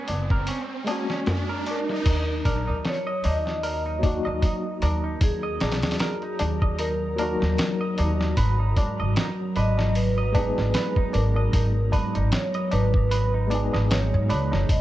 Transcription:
Already playing: G#3 A#3 C#4 F#4, riser
0.08 F#1, open hi-hat, tabla na
0.30 A#4, kick, tabla na
0.47 C#4, open hi-hat, tabla na
0.84 G#3 A#3 G#4, open hi-hat, tabla na
0.88 C#4 F#4
1.10 C#4, snare, tabla na
1.26 snare, open hi-hat, tabla na, tabla ge
1.49 A#4
1.66 C#4 A#4, open hi-hat, tabla na
1.89 snare, tabla na
2.05 D#2 F#3 D#4 A#5, kick, open hi-hat, crash, tabla na
2.45 A#1 A#4, kick, open hi-hat, tabla na
2.67 D#2 D#4, tabla na
2.85 C#5, snare, open hi-hat, tabla na
3.07 D#5
3.24 D#2 D#4 D#5, open hi-hat, tabla na
3.46 snare, tabla na
3.63 A#4, open hi-hat, tabla na
3.86 D#4
3.99 F#3 A#3
4.03 D#4 F#4, kick, open hi-hat, tabla na
4.25 D#2 D#5, tabla na
4.42 D#4, kick, open hi-hat, tabla na
4.82 D#2 A#4, open hi-hat, tabla na
5.04 D#4, tabla na
5.21 D#2 G#4, kick, open hi-hat, tabla na
5.43 D#5
5.61 A#1 D#4, snare, open hi-hat, tabla na
5.72 snare, open hi-hat
5.83 D#2, snare, open hi-hat, tabla na
5.91 snare, open hi-hat
6.00 A#4, snare, open hi-hat, tabla na
6.22 D#4, closed hi-hat
6.39 D#2, open hi-hat, tabla na
6.62 D#5, kick, tabla na
6.79 D#4 A#4, open hi-hat, tabla na
7.16 F#3 A#3 A#4, open hi-hat, tabla na
7.20 D#4 F#4
7.40 D#2 D#4, snare, tabla na
7.58 snare, open hi-hat, tabla na
7.81 D#5
7.98 D#2 D#4, open hi-hat, tabla na
8.20 snare, tabla na
8.37 G#1 B4, kick, open hi-hat, tabla na
8.60 D#4
8.76 G#2, kick, open hi-hat, tabla na
8.99 G#1 D#5, tabla na
9.16 D#4, snare, open hi-hat
9.56 G#1 B4 D#5, open hi-hat, tabla na
9.78 D#4, snare, tabla na
9.95 B4, open hi-hat, tabla na
10.18 D#5
10.32 G#3 B3 D#4 B4, kick, open hi-hat, tabla na
10.37 D#4 G#4
10.56 G#1, snare, tabla na
10.74 B4, snare, open hi-hat, tabla na
10.97 D#4, kick
11.13 G#1 A#4, open hi-hat, tabla na
11.36 D#5, tabla na
11.53 G#1 D#4, kick, open hi-hat, tabla na
11.92 G#2 B4, kick, open hi-hat, tabla na
12.15 G#1 D#4, closed hi-hat, tabla na
12.32 C#5, snare, open hi-hat
12.54 D#5, closed hi-hat
12.71 G#1 D#4 B4, open hi-hat, tabla na
12.94 kick, tabla na
13.11 B4, open hi-hat, tabla na
13.34 D#4
13.47 G#3 B3, open hi-hat, tabla na
13.52 D#4 G#4
13.73 G#1 D#5, snare, tabla na
13.90 D#4 C#5, snare, open hi-hat, tabla na
14.14 G#2
14.29 C#2 B4, open hi-hat, tabla na
14.52 F#1 D#4, snare, tabla na
14.69 E1 G#3 D#5 A#5, kick, open hi-hat, tabla na

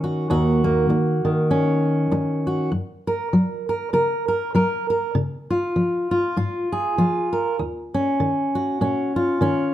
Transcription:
Already playing: D#3 A#3 C#4
0.04 F#4
0.30 D#2 F#4
0.64 A#3
0.89 muted steel-string acoustic guitar stroke
1.25 D#3
1.51 C#4
2.12 muted steel-string acoustic guitar stroke
2.47 F#4
2.72 F#2
3.07 A#4
3.33 F#3
3.69 A#4
3.93 C#3 A#4
4.28 A#4
4.55 F#3 A#4
4.90 A#4
5.15 C#3
5.50 F4
5.76 F3
6.11 F4
6.37 G#2 F4
6.72 G#4
6.98 F3 F4
7.33 A#4
7.59 D#2
7.94 C#4
8.20 D#3
8.55 F#4
8.81 A#2 C#4
9.16 F4
9.41 D#3 C#4

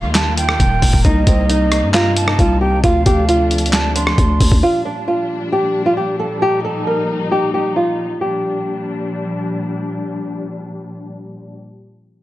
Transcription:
Already playing: D#3 G3 A#3 F4 F5
0.04 D#2
0.15 A5, snare, clap, closed hi-hat
0.38 G5, closed hi-hat
0.49 cross-stick
0.60 D#1, kick, closed hi-hat
0.82 D#1, kick, open hi-hat
0.93 D#1, kick
1.05 C2 C3 D#4 D#5, kick, closed hi-hat
1.27 C2 C4, kick, closed hi-hat
1.50 D#4, closed hi-hat
1.72 cross-stick, closed hi-hat
1.83 G2
1.94 F4 A#5, snare, clap, closed hi-hat
2.17 A5, closed hi-hat
2.27 D#4, cross-stick
2.39 C2 F4, kick, closed hi-hat
2.61 G4 G5
2.84 D2 F3 A3 D4 F4 F5, kick, closed hi-hat
3.06 D2 G4, kick, closed hi-hat
3.29 F4, closed hi-hat
3.51 closed hi-hat
3.58 closed hi-hat
3.66 closed hi-hat
3.73 A5, snare, clap, closed hi-hat
3.96 D4 C6, closed hi-hat
4.07 cross-stick
4.18 D2, kick, closed hi-hat
4.40 D2, kick, open hi-hat
4.52 D2, kick
4.63 A#2 F3 G3 D4 F4
4.85 D4
5.08 F4
5.52 G4
5.86 F4
5.97 G4
6.20 A4
6.42 D#4 G4
6.65 A4
6.87 A#4
7.32 G4
7.54 G4
7.76 F4
8.21 A#2 F3 G3 D4 G4

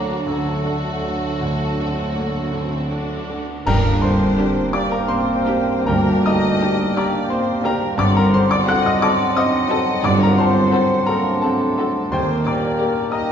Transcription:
Already playing: D2 D3 F#3 A3 A#3 D4 F#4 A#4 A#5
0.25 D2 D3 F#3 A3 D4 F#4 A4 A5
0.65 A3 D4 F#4
1.02 A3 D4 F#4
1.40 D2 D3 A3
1.79 A3 C4 D4 F#4
2.15 A3 A#3 D4 F#4
2.52 D2 D3 C4
2.90 A3 D4 F#4
3.30 A3 D4 F#4
3.66 G1 G2 G3 A#3 D4 A#4 G5 A#5, concert bass drum, crash
4.02 D3 C4 C5 C6
4.38 A#3 D4 G4
4.73 A#3 D4 G4 D5 D6
4.90 A#3 A#4 A#5
5.07 A#3 C4 C5 C6
5.47 A#3 D4 G4
5.86 D2 G2 A#3 D4 A#4 G5 A#5
6.25 D3 D#4 D#5 A#5 D#6
6.61 A#3 D4 G4
6.96 A#3 D4 G4 D5 A#5 D6
7.30 A#3 C4 C5 C6
7.63 A#3 D4 G4 A#4 A#5
7.67 A#4
7.97 G1 G2 F#3 C4 D4 C5 D5 F#5 D6
8.01 D5
8.14 A#3 A#4 A#5
8.19 A#4
8.32 D3 C4 C5 C6
8.48 D4 D5 D6
8.65 C4 F#4 A4 F#5 F#6
8.69 F#5
8.83 D#4 D#5 D#6
9.00 D4 F#4 A4 D5 A5 D6
9.04 D5
9.34 C4 D#4 D#5 D#6
9.70 C4 F#4 A4
10.03 G1 G2 D4 D5 D6
10.20 A#3 A#4 A#5
10.24 A#4
10.36 D3 C4 C5 C6
10.40 A5
10.72 C4 F#4 A4
11.06 A#3 D4 F#4 A4 A#4 A#5
11.42 A3 C4 A4 F#5 A5
11.78 C4 F#4 A4
12.12 D#2 G3 A#3 C4 G4 A#4 C5 G5 C6
12.45 A#2 D4 D5 A#5 D6
12.78 A#3 G4 A#4
13.10 D#4 G4 A#4 D#5 G5 A#5 D#6

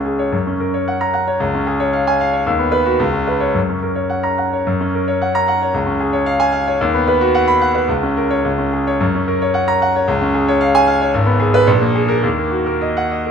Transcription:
Already playing: C#2 C#4
0.05 G#4
0.19 C#5
0.32 F#2
0.47 C#4
0.60 A#4
0.74 C#5
0.88 F#5
1.01 A#5
1.14 F#5
1.27 C#5
1.40 C#2
1.54 C#4
1.67 G#4
1.80 C#5
1.93 F5
2.07 G#5
2.21 F5
2.33 C#5
2.46 D#2
2.59 B3
2.72 B4
2.86 F#4
2.99 C#2
3.13 C#4
3.27 B4
3.40 C#5
3.54 F#2
3.69 C#4
3.82 A#4
3.95 C#5
4.10 F#5
4.23 A#5
4.38 F#5
4.53 C#5
4.67 F#2
4.80 C#4
4.94 A#4
5.08 C#5
5.22 F#5
5.35 A#5
5.48 F#5
5.62 C#5
5.74 C#2
5.86 C#4
6.00 G#4
6.13 C#5
6.26 F5
6.40 G#5
6.53 F5
6.67 C#5
6.81 D#2
6.94 B3
7.08 B4
7.21 F#4
7.35 F#5
7.48 B5
7.61 F#5
7.75 B4
7.88 C#2
8.03 C#4
8.17 A#4
8.30 C#5
8.44 C#2
8.58 C#4
8.73 G#4
8.87 C#5
9.00 F#2
9.15 C#4
9.28 A#4
9.42 C#5
9.54 F#5
9.68 A#5
9.82 F#5
9.96 C#5
10.08 C#2
10.21 C#4
10.34 G#4
10.48 C#5
10.61 F5
10.75 G#5
10.88 F5
11.01 C#5
11.14 G#1
11.26 B3
11.40 G#4
11.54 B4
11.67 A#1
11.81 A#3
11.95 G#4
12.09 A#4
12.23 D#2
12.38 A#3
12.51 F#4
12.66 A#4
12.81 D#5
12.97 F#5
13.11 D#5
13.25 A#4

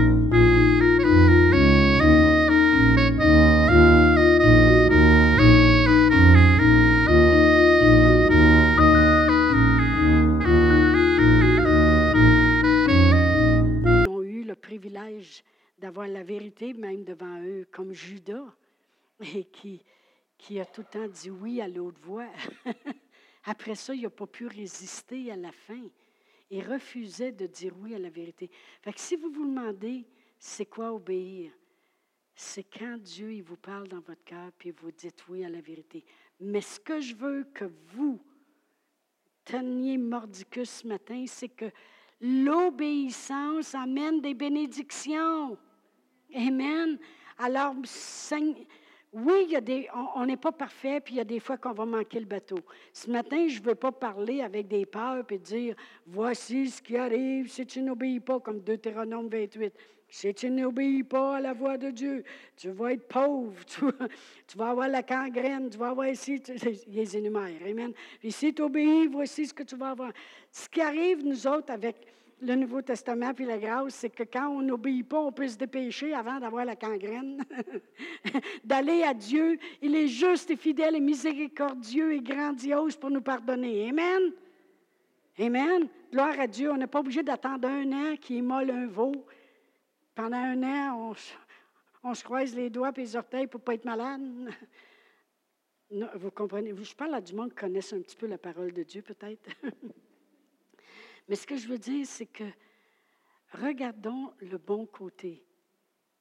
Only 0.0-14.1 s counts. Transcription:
Already playing: A#1 D#4
0.31 A#1 F4 G#4
0.56 D#4
0.80 F4 A#4
0.99 C#5
1.03 F2 D#4 B4
1.28 F4 A#4
1.53 C#2 C#4 C#5
2.00 D#2 D#4 D#5
2.49 D#4 A#4
2.73 A#1 C#4
2.97 C#5
3.20 D#2 D#4 D#5
3.68 D#2 F4 F5
3.95 D#4
4.17 F4 D#5
4.39 D#5
4.43 A#1 D#4
4.67 F#4
4.90 D#2 D#4 A#4
5.39 A#1 D#4 C#5
5.86 D#4 B4
6.10 F2 C#4 A#4
6.35 G#4
6.59 A#1 D#4 A#4
7.07 D#2 F4 D#5
7.32 D#4
7.56 F4
7.82 A#1 D#4
8.05 F#4
8.29 D#2 D#4 A#4
8.78 D#2 D#4 D#5 D#6
8.95 F#6
9.26 D#4 B4
9.50 A#1 C#4 A#4
9.78 G#4
9.97 D#2 D#4
10.40 G#4
10.45 D#2 F4 F#4
10.70 D#4 F#6
10.94 F4 G#4
11.18 A#1 D#4 A#4
11.41 F#4 G#4
11.58 F5
11.65 D#2 D#4 D#5
12.14 A#1 D#4 A#4
12.62 D#4 B4
12.86 F2 C#4 C#5
13.12 D#5
13.34 A#1 D#4
13.83 A#1 F4 F5

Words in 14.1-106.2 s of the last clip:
ont eu le privilège d'avoir la vérité même devant eux, comme Judas, et qui, qui a tout le temps dit oui à l'autre voix. Après ça, il n'a pas pu résister à la fin et refusait de dire oui à la vérité. Fait que si vous vous demandez, c'est quoi obéir? C'est quand Dieu il vous parle dans votre cœur, puis vous dites oui à la vérité. Mais ce que je veux que vous teniez mordicus ce matin, c'est que l'obéissance amène des bénédictions. Amen. Alors, oui, il y a des, on n'est pas parfait, puis il y a des fois qu'on va manquer le bateau. Ce matin, je ne veux pas parler avec des peurs et dire voici ce qui arrive si tu n'obéis pas, comme Deutéronome 28. Si tu n'obéis pas à la voix de Dieu, tu vas être pauvre, tu vas, avoir la gangrène, tu vas avoir ici, les énumère. Amen. Puis si tu obéis, voici ce que tu vas avoir. Ce qui arrive, nous autres, avec le Nouveau Testament puis la grâce, c'est que quand on n'obéit pas, on peut se dépêcher avant d'avoir la gangrène, d'aller à Dieu. Il est juste et fidèle et miséricordieux et grandiose pour nous pardonner. Amen. Amen. Gloire à Dieu. On n'est pas obligé d'attendre un an qui molle un veau. Pendant un an, on, se croise les doigts et les orteils pour ne pas être malade. vous comprenez? Je parle à du monde qui connaisse un petit peu la parole de Dieu, peut-être. Mais ce que je veux dire, c'est que regardons le bon côté.